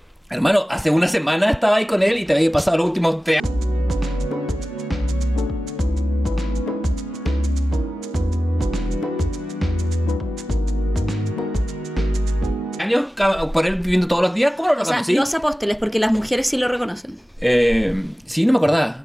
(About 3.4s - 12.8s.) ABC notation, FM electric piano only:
X:1
M:4/4
L:1/16
Q:"Swing 16ths" 1/4=102
K:G#m
V:1 name="FM electric piano"
[=A,C=DFB]3 [A,CDFB]3 [A,CDFB] z3 [A,CDFB] z2 [A,CDF=A]3 | [G,CDEB]3 [G,CDEB]3 [G,CDEB] z3 [G,CDEB] z2 [G,CDEA]3 | [=G,=DEFB]3 [G,DEFB]3 [G,DEFB] z3 [G,DEFB]3 [G,DEFB] [G,DEFB]2 | [G,B,DFA]3 [G,B,DFA]3 [G,B,DFA] z3 [G,B,DFA] z2 [G,B,DFG]3 |]